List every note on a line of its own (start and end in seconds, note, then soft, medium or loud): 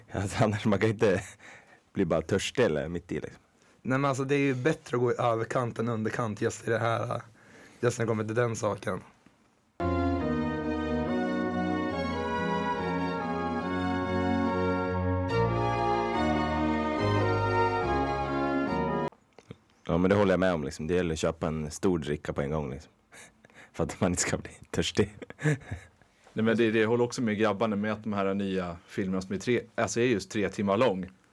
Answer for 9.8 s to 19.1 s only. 9.80 10.20 F2 medium
9.80 10.20 F3 medium
9.80 10.19 C#4 medium
9.80 10.21 C#4 medium
9.80 10.20 F4 medium
9.80 10.21 F4 medium
9.80 10.22 F4 medium
9.80 10.20 F5 medium
9.80 10.21 F5 medium
10.20 10.63 D#2 medium
10.20 10.63 D#3 medium
10.20 10.62 B3 medium
10.20 11.89 B3 medium
10.20 10.63 D#4 medium
10.20 10.64 D#4 medium
10.20 10.63 D#4 medium
10.20 10.62 D#5 medium
10.63 11.06 D#2 medium
10.63 11.09 D#3 medium
10.63 11.06 B3 medium
10.63 11.08 D#4 medium
10.63 11.06 D#4 medium
10.63 11.10 D#4 medium
10.63 11.06 D#4 medium
10.63 11.06 D#5 medium
11.06 11.48 F#2 medium
11.06 11.50 F#3 medium
11.06 11.49 D#4 medium
11.06 11.49 F#4 medium
11.06 11.50 F#4 medium
11.06 11.49 F#5 medium
11.49 11.91 F#2 medium
11.49 11.92 F#3 medium
11.49 11.92 D#4 medium
11.49 11.91 F#4 medium
11.49 11.92 F#4 medium
11.49 11.91 F#5 medium
11.49 11.92 F#5 medium
11.92 12.30 F2 medium
11.92 13.64 G#3 medium
11.92 12.34 A#3 medium
11.92 15.26 C#4 medium
11.92 12.02 G#4 medium
11.92 12.02 C#5 medium
11.92 12.13 C#5 medium
11.92 15.27 C#5 medium
11.92 13.37 G#5 medium
11.92 12.13 C#6 medium
11.92 12.14 C#6 medium
12.13 12.76 G#4 medium
12.13 12.77 B4 loud
12.13 12.77 B4 medium
12.13 12.77 B5 medium
12.13 12.78 B5 medium
12.35 12.73 F2 medium
12.35 12.77 G#3 medium
12.77 13.15 F2 medium
12.77 13.20 C#4 medium
12.77 12.87 F#4 medium
12.77 12.97 A#4 medium
12.77 12.98 A#4 medium
12.77 12.97 A#5 medium
12.98 13.09 F#4 medium
12.98 13.19 A#4 loud
12.98 13.07 A#4 medium
12.98 13.19 A#5 medium
13.19 13.57 F2 medium
13.19 13.62 B3 medium
13.19 13.62 F4 medium
13.19 13.62 G#4 medium
13.19 13.61 G#4 medium
13.19 13.61 G#5 medium
13.19 13.62 G#5 medium
13.62 14.00 F#2 medium
13.62 15.32 F#3 medium
13.62 14.46 A#3 medium
13.62 14.04 C#4 medium
13.62 14.04 F#4 medium
13.62 14.03 F#5 medium
13.62 14.04 F#5 medium
13.62 17.84 A#5 medium
14.05 14.42 F#2 medium
14.05 14.47 C#4 medium
14.05 14.46 F#4 medium
14.05 14.46 F#5 medium
14.05 14.47 F#5 medium
14.47 14.84 F#2 medium
14.47 15.30 C#4 medium
14.47 14.89 F#4 medium
14.47 14.89 A#4 medium
14.47 14.88 A#4 medium
14.47 14.89 A#5 medium
14.89 15.25 F#2 medium
15.29 15.65 A#1 medium
15.29 16.13 F3 medium
15.29 17.00 A#3 medium
15.29 15.71 D4 medium
15.29 15.49 F4 medium
15.29 15.49 A#4 medium
15.29 15.40 A#4 loud
15.29 16.12 D5 medium
15.29 15.37 A#5 loud
15.29 15.38 A#5 loud
15.50 16.12 F4 medium
15.50 16.12 G#4 medium
15.50 16.13 G#4 loud
15.50 16.12 G#5 medium
15.50 16.13 G#5 medium
15.72 16.14 F4 medium
16.13 16.49 D#2 medium
16.13 17.66 F#3 medium
16.13 16.33 D#4 loud
16.13 17.40 D#4 medium
16.13 16.34 F#4 loud
16.13 16.35 F#4 loud
16.13 17.85 D#5 medium
16.13 16.34 F#5 loud
16.13 16.22 F#5 medium
16.35 16.44 D#4 medium
16.35 16.43 F#4 medium
16.35 16.56 F#4 loud
16.35 16.43 F#5 medium
16.35 16.56 F#5 medium
16.56 16.97 A#3 medium
16.56 16.98 D#4 medium
16.56 16.99 D#4 loud
16.56 16.98 D#5 medium
16.97 17.33 G#1 medium
16.97 17.85 C4 medium
16.97 17.18 G#4 loud
16.97 17.19 C5 loud
16.97 17.20 C5 medium
16.97 17.05 C6 medium
16.97 17.20 C6 loud
17.18 17.82 F#4 medium
17.18 17.83 A#4 loud
17.18 17.81 A#5 loud
17.18 17.83 A#5 medium
17.40 17.82 C4 medium
17.83 18.18 C#2 medium
17.83 18.42 C#3 medium
17.83 18.66 G#3 medium
17.83 18.65 C#4 medium
17.83 18.51 C#4 medium
17.83 18.02 F4 loud
17.83 18.03 G#4 loud
17.83 18.03 G#4 medium
17.83 18.51 C#5 medium
17.83 18.03 G#5 loud
17.83 18.67 G#5 medium
17.83 18.03 G#5 medium
18.03 18.13 F4 medium
18.03 18.14 G#4 medium
18.03 18.25 G#4 medium
18.03 18.24 G#5 medium
18.03 18.25 G#5 medium
18.25 18.66 C#4 medium
18.25 18.66 F4 loud
18.25 18.67 F4 medium
18.25 18.67 F5 medium
18.67 19.02 D#2 medium
18.67 19.08 F#3 medium
18.67 19.08 B3 medium
18.67 18.77 F#4 medium
18.67 18.75 A#4 medium
18.67 18.88 A#4 loud
18.67 19.08 D#5 medium
18.67 18.75 A#5 medium
18.67 18.76 A#5 loud
18.67 19.08 B5 medium
18.88 19.08 F4 medium
18.88 19.08 G#4 medium
18.88 19.08 G#5 medium